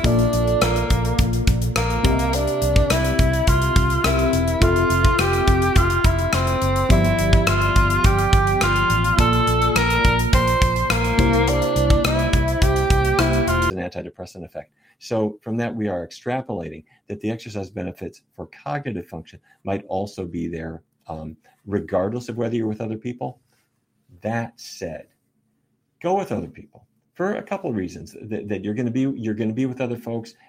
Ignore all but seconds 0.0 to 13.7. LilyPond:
<<
  \new Staff \with { instrumentName = "FM electric piano" } { \time 4/4 \key c \major \tempo 4 = 105 <bes f' a' d''>2.~ <bes f' a' d''>8 <c' g' bes' ees'' e''>8~ | <c' g' bes' ees'' e''>2. <c' g' bes' e''>4 | <c' f' a' e''>1 | <f b g' d''>1 |
<bes f' d'' a''>2.~ <bes f' d'' a''>8 <bes e' g' c''>8~ | <bes e' g' c''>2. <bes e' g' c''>4 | }
  \new Staff \with { instrumentName = "FM electric piano" } { \clef bass \time 4/4 \key c \major bes,4. r2 c8~ | c4 r2. | r1 | g,4. r2 r8 |
bes,4. r2 c8~ | c4 r2. | }
  \new Staff \with { instrumentName = "Tenor saxophone" } { \time 4/4 \key c \major d'4 bes4 r4 bes4 | d'4 e'4 f'4 e'4 | f'4 g'4 f'8 e'8 c'4 | e'4 f'4 g'4 f'4 |
a'4 bes'4 c''4 bes4 | d'4 e'4 g'4 e'8 f'8 | }
  \new Staff \with { instrumentName = "Fingered electric bass" } { \clef bass \time 4/4 \key c \major bes,,8 bes,,8 bes,,8 bes,,8 bes,,8 bes,,8 bes,,8 c,8~ | c,8 c,8 c,8 c,8 c,8 c,8 c,8 e,,8 | f,,8 f,,8 f,,8 f,,8 f,,8 f,,8 f,,8 fis,,8 | g,,8 g,,8 g,,8 g,,8 g,,8 g,,8 g,,8 a,,8 |
bes,,8 bes,,8 bes,,8 bes,,8 bes,,8 bes,,8 bes,,8 c,8~ | c,8 c,8 c,8 c,8 c,8 c,8 c,8 e,,8 | }
  \new DrumStaff \with { instrumentName = "Drums" } \drummode { \time 4/4 <hh bd>16 hh16 hh16 hh16 <hh ss>16 hh16 <hh bd>16 hh16 <hh bd>16 hh16 <hh bd>16 hh16 <hh ss>16 hh16 <hh bd>16 hh16 | hh16 hh16 hh16 <hh bd>16 <hh ss>16 hh16 <hh bd>16 hh16 <hh bd>16 hh16 <hh bd>16 hh16 <hh ss>16 hh16 hh16 hh16 | <hh bd>16 hh16 hh16 <hh bd>16 <hh ss>16 hh16 <hh bd>16 hh16 <hh bd>16 hh16 <hh bd>16 hh16 <hh ss>16 hh16 hh16 hh16 | <hh bd>16 hh16 hh16 <hh bd>16 <hh ss>16 hh16 <hh bd>16 hh16 <hh bd>16 hh16 <hh bd>16 hh16 <hh ss>16 hh16 hh16 hh16 |
<hh bd>16 hh16 hh16 hh16 <hh ss>16 hh16 <hh bd>16 hh16 <hh bd>16 hh16 <hh bd>16 hh16 <hh ss>16 hh16 <hh bd>16 hh16 | hh16 hh16 hh16 <hh bd>16 <hh ss>16 hh16 <hh bd>16 hh16 <hh bd>16 hh16 <hh bd>16 hh16 <hh ss>16 hh16 hh16 hh16 | }
>>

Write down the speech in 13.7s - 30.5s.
an antidepressant effect. So from that, we are extrapolating that the exercise benefits for cognitive function might also be there, um, regardless of whether you're with other people. That said, go with other people for a couple of reasons. That, that you're going to be you're going to be with other folks.